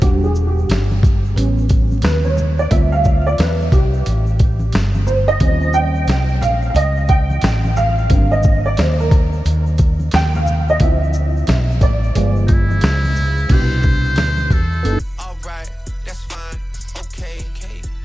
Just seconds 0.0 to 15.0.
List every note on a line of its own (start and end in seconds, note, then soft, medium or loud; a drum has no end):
0.01 0.66 E1 loud
0.01 0.99 G3 soft
0.01 0.99 D4 medium
0.01 0.99 F#4 medium
0.01 0.23 G4 medium
0.01 kick loud
0.01 closed hi-hat medium
0.01 shaker medium
0.23 0.47 G#4 medium
0.23 shaker soft
0.35 shaker medium
0.35 shaker soft
0.47 1.44 G4 medium
0.58 shaker soft
0.69 1.33 G1 medium
0.69 snare loud
0.69 closed hi-hat medium
0.69 shaker medium
0.91 high conga medium
0.91 shaker soft
1.03 kick loud
1.03 closed hi-hat soft
1.03 high conga soft
1.03 low conga medium
1.03 shaker soft
1.25 shaker soft
1.35 2.00 A1 medium
1.35 2.33 G3 medium
1.35 2.33 B3 medium
1.35 2.34 C#4 medium
1.35 closed hi-hat medium
1.35 shaker medium
1.58 shaker soft
1.69 kick medium
1.69 closed hi-hat medium
1.69 high conga soft
1.69 shaker medium
1.69 shaker soft
1.92 high conga medium
1.92 shaker soft
2.02 2.68 D#2 medium
2.02 2.26 B4 medium
2.02 snare loud
2.02 closed hi-hat medium
2.02 shaker medium
2.24 2.60 C#5 medium
2.24 high conga medium
2.24 shaker soft
2.37 low conga medium
2.37 shaker soft
2.37 shaker medium
2.59 2.72 D5 medium
2.59 shaker medium
2.70 3.35 D2 loud
2.70 3.68 G3 medium
2.70 3.68 C4 soft
2.70 3.68 F4 medium
2.70 3.68 E5 loud
2.70 kick loud
2.70 closed hi-hat loud
2.70 shaker medium
2.92 3.27 F5 loud
2.92 shaker soft
3.04 kick medium
3.04 shaker medium
3.04 shaker soft
3.27 3.38 D5 loud
3.27 shaker soft
3.38 3.71 E2 loud
3.38 3.74 B4 medium
3.38 snare loud
3.38 closed hi-hat medium
3.38 shaker medium
3.60 shaker soft
3.72 4.04 C2 medium
3.72 4.70 G4 medium
3.72 kick loud
3.72 closed hi-hat soft
3.72 high conga soft
3.72 low conga medium
3.72 shaker soft
3.94 shaker medium
4.05 4.71 A1 medium
4.05 closed hi-hat medium
4.05 shaker medium
4.26 shaker soft
4.39 kick loud
4.39 closed hi-hat medium
4.39 high conga soft
4.39 shaker soft
4.39 shaker medium
4.59 high conga medium
4.59 shaker soft
4.72 5.38 G1 medium
4.72 snare loud
4.72 closed hi-hat medium
4.72 shaker medium
4.94 high conga medium
4.94 shaker medium
5.06 5.29 C5 loud
5.06 low conga medium
5.06 shaker soft
5.06 shaker medium
5.28 5.71 D#5 loud
5.28 shaker medium
5.40 6.05 D#2 loud
5.40 8.06 F3 medium
5.40 8.07 G3 soft
5.40 8.07 C4 soft
5.40 8.07 C#4 medium
5.40 kick loud
5.40 closed hi-hat loud
5.40 shaker medium
5.61 shaker soft
5.73 6.44 G5 loud
5.73 shaker soft
5.73 shaker medium
5.95 shaker soft
6.07 6.42 C2 medium
6.07 snare loud
6.07 closed hi-hat medium
6.07 shaker medium
6.28 shaker soft
6.41 6.74 A#1 medium
6.41 6.69 F5 loud
6.41 closed hi-hat medium
6.41 high conga soft
6.41 low conga medium
6.41 shaker soft
6.41 shaker medium
6.62 shaker soft
6.70 6.76 F5 medium
6.74 7.39 C#2 loud
6.74 7.11 D#5 loud
6.74 closed hi-hat medium
6.74 shaker medium
6.96 shaker soft
7.08 7.73 G5 loud
7.08 kick medium
7.08 closed hi-hat medium
7.08 high conga soft
7.08 shaker soft
7.08 shaker medium
7.30 high conga medium
7.30 shaker soft
7.42 8.07 A1 medium
7.42 snare loud
7.42 closed hi-hat medium
7.42 shaker medium
7.64 high conga medium
7.64 shaker medium
7.76 8.28 F5 loud
7.76 low conga medium
7.76 shaker medium
7.76 shaker soft
7.98 shaker medium
8.09 8.75 G#1 medium
8.09 8.59 D3 medium
8.09 8.58 G3 medium
8.09 8.59 A#3 soft
8.09 8.59 C4 soft
8.09 kick loud
8.09 closed hi-hat medium
8.09 shaker medium
8.31 8.63 D#5 medium
8.31 shaker soft
8.43 kick medium
8.43 shaker medium
8.43 shaker soft
8.65 8.78 D5 loud
8.65 shaker soft
8.77 9.42 D#2 medium
8.77 9.01 C5 medium
8.77 snare loud
8.77 closed hi-hat medium
8.77 shaker medium
9.00 9.63 A#4 medium
9.00 shaker soft
9.11 kick loud
9.11 closed hi-hat soft
9.11 high conga soft
9.11 low conga medium
9.11 shaker soft
9.33 shaker soft
9.45 10.10 D#2 medium
9.45 closed hi-hat medium
9.45 shaker medium
9.66 shaker soft
9.78 kick medium
9.78 closed hi-hat medium
9.78 high conga soft
9.78 shaker medium
9.78 shaker soft
9.99 high conga medium
9.99 shaker soft
10.11 10.77 D#2 medium
10.11 10.34 G5 loud
10.11 snare loud
10.11 closed hi-hat medium
10.11 shaker medium
10.35 10.70 F5 medium
10.35 high conga medium
10.35 shaker medium
10.46 low conga medium
10.46 shaker soft
10.46 shaker medium
10.69 10.75 D#5 loud
10.69 shaker medium
10.80 11.44 D2 loud
10.80 12.11 F3 medium
10.80 12.12 C4 soft
10.80 12.12 E4 medium
10.80 11.86 E5 loud
10.80 kick loud
10.80 closed hi-hat loud
10.80 shaker medium
11.04 shaker soft
11.13 shaker medium
11.15 shaker soft
11.37 shaker soft
11.47 11.80 B1 medium
11.47 snare loud
11.47 closed hi-hat medium
11.47 low conga medium
11.47 shaker medium
11.71 shaker medium
11.81 12.13 A1 medium
11.81 12.45 D5 medium
11.81 kick loud
11.81 closed hi-hat soft
11.81 high conga soft
11.81 low conga medium
11.81 shaker soft
11.83 shaker soft
12.04 shaker soft
12.15 12.79 G1 loud
12.15 13.46 F3 medium
12.15 13.46 G#3 medium
12.15 13.46 B3 medium
12.15 closed hi-hat medium
12.15 shaker medium
12.36 shaker soft
12.47 12.55 D#4 medium
12.47 kick medium
12.47 closed hi-hat medium
12.47 high conga soft
12.47 shaker medium
12.47 shaker soft
12.53 13.54 E4 loud
12.71 high conga medium
12.71 shaker soft
12.81 13.47 C#2 medium
12.81 snare loud
12.81 closed hi-hat medium
12.81 shaker medium
13.05 high conga medium
13.05 shaker medium
13.16 low conga medium
13.16 shaker soft
13.16 shaker medium
13.37 shaker medium
13.48 14.18 C2 medium
13.48 14.57 B2 medium
13.48 14.57 D4 medium
13.48 14.58 E4 medium
13.48 14.58 G4 medium
13.48 kick loud
13.48 closed hi-hat medium
13.48 crash medium
13.48 shaker medium
13.53 14.54 C5 loud
13.71 shaker soft
13.83 kick medium
13.83 shaker medium
13.83 shaker soft
14.05 shaker soft
14.16 14.50 D2 medium
14.16 snare loud
14.16 closed hi-hat medium
14.16 shaker medium
14.38 high conga medium
14.38 shaker soft
14.50 14.83 E2 medium
14.50 14.99 A4 medium
14.50 kick medium
14.50 closed hi-hat soft
14.50 high conga soft
14.50 low conga medium
14.50 shaker soft
14.72 shaker soft
14.83 14.99 G1 medium
14.83 14.99 B3 medium
14.83 14.99 D4 medium
14.83 14.93 D#4 medium
14.83 14.99 A4 medium
14.83 closed hi-hat medium
14.83 shaker medium
14.91 14.99 E4 medium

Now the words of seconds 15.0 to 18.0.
alright, that's fine. Okay, okay.